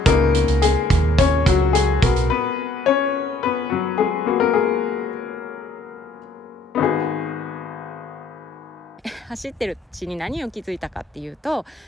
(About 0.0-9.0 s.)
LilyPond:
<<
  \new Staff \with { instrumentName = "Upright piano" } { \time 4/4 \key gis \minor \tempo 4 = 107 <ais ais'>4 <gis gis'>4 <cis' cis''>8 <fis fis'>8 <gis gis'>4 | <b b'>4 <cis' cis''>4 <b b'>8 <fis fis'>8 <gis gis'>8. <ais ais'>16 | <gis gis'>2. r4 | <b dis' fis' gis'>1 | }
  \new Staff \with { instrumentName = "Upright piano" } { \time 4/4 \key gis \minor <cis b dis' e'>2.~ <cis b dis' e'>8 <b fis' ais'>8~ | <b fis' ais'>4 r2 r8 <ais b fis'>8~ | <ais b fis'>4 r2. | gis,,1 | }
  \new Staff \with { instrumentName = "Fingered electric bass" } { \clef bass \time 4/4 \key gis \minor cis,8. cis,8 r16 dis,4 cis,4 b,,8 | r1 | r1 | r1 | }
  \new DrumStaff \with { instrumentName = "Drums" } \drummode { \time 4/4 <hh bd>8 hh16 hh16 hh8 <hh bd>8 <hh bd>8 <hh bd>8 hh8 <hh bd>16 hh16 | r4 r4 r4 r4 | r4 r4 r4 r4 | r4 r4 r4 r4 | }
>>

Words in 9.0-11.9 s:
走ってるうちに何を気づいたかっていうと、